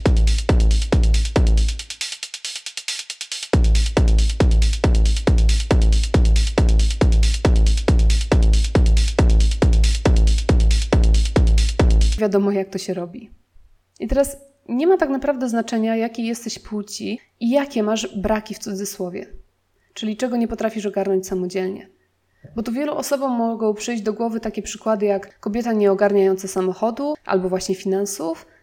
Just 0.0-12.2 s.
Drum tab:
HH |xxoxxxoxxxoxxxox|xxoxxxoxxxoxxxox|xxoxxxoxxxoxxxox|xxoxxxoxxxoxxxox|
BD |o---o---o---o---|----------------|o---o---o---o---|o---o---o---o---|

HH |xxoxxxoxxxoxxxox|xxoxxxoxxxoxxxox|xxoxxxoxxxoxxxox|
BD |o---o---o---o---|o---o---o---o---|o---o---o---o---|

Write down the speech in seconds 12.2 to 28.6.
wiadomo jak to się robi. I teraz nie ma tak naprawdę znaczenia, jakiej jesteś płci i jakie masz braki w cudzysłowie, czyli czego nie potrafisz ogarnąć samodzielnie. Bo tu wielu osobom mogą przyjść do głowy takie przykłady jak kobieta nieogarniająca samochodu, albo właśnie finansów,